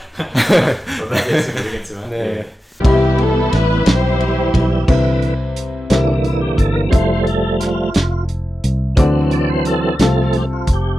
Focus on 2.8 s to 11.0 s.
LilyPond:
<<
  \new Staff \with { instrumentName = "String section" } { \time 6/8 \key c \major \tempo 4. = 59 << { g'8 a'8 b'8 c''4 r8 | r2. | r2. | r2. | } \\ { <b e'>4. <e' g'>4. | r2. | r2. | r2. | } >> }
  \new Staff \with { instrumentName = "Grand piano" } { \time 6/8 \key c \major <g e' g' ees'' e'' b''>2. | <c' e' g' b' e''>4. <c' e' g' bes' e''>4. | <c' e' f' a' e''>2. | <c' d' fis' a' d''>4. <c' f' a'>4. | }
  \new Staff \with { instrumentName = "Grand piano" } { \clef bass \time 6/8 \key c \major c4. r4. | c4. c4. | r2. | d4. c4. | }
  \new Staff \with { instrumentName = "Tonewheel organ" } { \time 6/8 \key c \major <d e g e' g'>2. | r4. e'16 d'16 e'16 g'16 a'16 bes'16 | c''8 a'8 f'4 r4 | r8 d''16 c''16 a'4 g'16 f'16 g'8 | }
  \new Staff \with { instrumentName = "Tonewheel organ" } { \clef bass \time 6/8 \key c \major r2. | <d e b'>8 r4 <d e bes>4. | <f g a>4. r4. | <e fis c'>4. <f a c'>8 r4 | }
  \new Staff \with { instrumentName = "Fingered electric bass" } { \clef bass \time 6/8 \key c \major c,4 a,,8 b,,4 b,,8 | c,4. c,4 g,,8 | f,,4. f,,4 c,8 | d,4. c,4 f,,8 | }
  \new DrumStaff \with { instrumentName = "Drums" } \drummode { \time 6/8 <bd cymr>8 cymr8 <cymr sn>8 <cymr sn>8 cymr8 <bd cymr>8 | <cymc bd>8 hh8 hh8 <hh sn>8 hh8 <hh bd>8 | <hh bd>8 hh8 <hh sn>8 <hh sn>8 hh8 hh8 | <hh bd>8 hh8 hh8 <hh sn>8 hh8 <hh bd>8 | }
>>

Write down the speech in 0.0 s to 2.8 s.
얼마 될지 모르겠지만 네. 네.